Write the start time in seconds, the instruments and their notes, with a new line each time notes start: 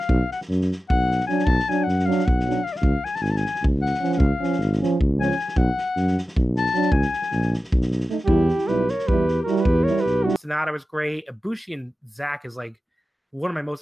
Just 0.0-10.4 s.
Already playing: clarinet F5
0.00 snare
0.09 tuba B1, kick
0.31 clarinet F#5, snare
0.41 snare
0.49 tuba F#2, snare
0.61 snare
0.72 snare
0.89 tuba B1, clarinet F#5, kick
1.11 snare
1.20 snare
1.27 trombone F#3, french horn D4, clarinet G#5, snare
1.39 snare
1.45 tuba B1, clarinet A5, kick
1.59 snare
1.68 trombone F#3, french horn D4, clarinet G#5, snare
1.83 tuba F#2, clarinet F#5
1.88 snare
1.99 snare
2.06 trombone F#3, french horn D4, clarinet F5
2.11 snare
2.19 snare
2.25 tuba B1, clarinet F#5, kick
2.40 snare
2.46 trombone F#3, french horn D4
2.50 snare
2.64 clarinet F5, snare
2.73 clarinet D5 F5, snare
2.82 tuba C#2, kick
3.04 clarinet G#5, snare
3.15 clarinet A5, snare
3.21 tuba G#1, clarinet G#5, snare
3.30 clarinet A5
3.36 clarinet G#5, snare
3.46 snare
3.55 snare
3.62 tuba C#2, kick
3.82 clarinet F#5, snare
3.94 snare
4.00 trombone F3, french horn C#4, snare
4.12 clarinet F#5, snare
4.18 tuba C#2, clarinet F5, kick
4.40 trombone F3, french horn C#4, snare
4.52 snare
4.58 tuba G#1, snare
4.72 snare
4.80 trombone F3, french horn C#4, snare
5.00 tuba C#2, kick
5.18 trombone F3, french horn C#4, clarinet G#5, snare
5.31 snare
5.39 snare
5.48 clarinet G#5, snare
5.56 tuba B1, clarinet F#5, kick
5.78 snare
5.96 tuba F#2, snare
6.07 snare
6.18 snare
6.28 snare
6.36 tuba B1, kick
6.56 clarinet A5, snare
6.66 snare
6.74 trombone F#3, french horn D4, snare
6.82 snare
6.92 tuba C#2, clarinet G#5, kick
7.02 snare
7.13 snare
7.22 snare
7.31 tuba A#1, snare
7.42 snare
7.53 snare
7.64 snare
7.72 tuba B1, kick
7.81 snare
7.91 snare
8.00 snare
8.09 trombone A3, french horn D#4, snare
8.18 snare
8.25 tuba E2, trombone G3, clarinet E4, flugelhorn G4, kick
8.30 french horn E4
8.49 snare
8.58 snare
8.66 tuba B1, trombone G3, french horn E4, clarinet G4, flugelhorn B4, snare
8.88 clarinet A#4, flugelhorn C#5, snare
8.99 snare
9.07 tuba E2, trombone G3, french horn E4, clarinet G4, flugelhorn B4, kick
9.28 snare
9.43 clarinet F#4, flugelhorn A#4
9.47 trombone G3, french horn E4, snare
9.56 snare
9.60 clarinet G4, flugelhorn B4
9.65 tuba E2, kick
9.83 trombone G3, clarinet A#4, flugelhorn C#5
9.87 french horn E4, snare
9.97 flugelhorn B4, snare
10.02 tuba B1, clarinet G4
10.06 snare
10.23 trombone G3, clarinet D4, french horn E4, flugelhorn F#4
10.28 snare